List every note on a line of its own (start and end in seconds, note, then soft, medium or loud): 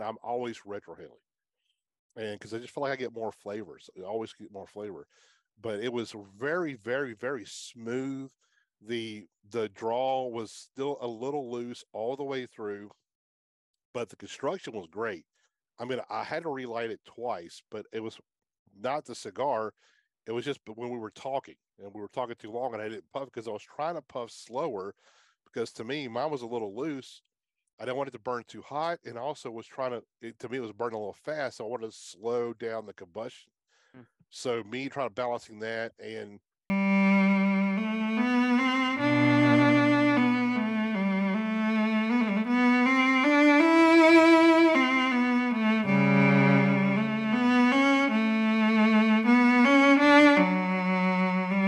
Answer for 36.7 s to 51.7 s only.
36.70 37.74 G3 medium
37.77 38.17 A3 medium
38.18 38.59 B3 medium
38.59 39.00 C4 medium
38.99 40.13 B2 medium
38.99 40.14 D4 medium
40.17 40.56 B3 medium
40.56 40.94 A3 medium
40.95 41.32 G3 medium
41.33 42.12 A3 medium
42.11 42.20 B3 medium
42.21 42.29 A3 medium
42.29 42.38 G3 medium
42.37 42.46 A3 medium
42.47 42.84 B3 medium
42.86 43.23 C4 medium
43.24 43.60 D4 medium
43.60 44.74 E4 loud
44.75 45.13 C4 medium
45.11 45.49 B3 medium
45.51 45.87 A3 loud
45.86 46.93 C#3 medium
45.86 46.95 G3 medium
46.96 47.33 A3 medium
47.33 47.70 B3 loud
47.72 48.10 C#4 loud
48.11 49.24 A3 loud
49.26 49.62 B3 medium
49.65 50.00 C#4 loud
49.99 50.35 D4 loud
50.37 51.50 F#3 medium
51.51 51.67 G3 medium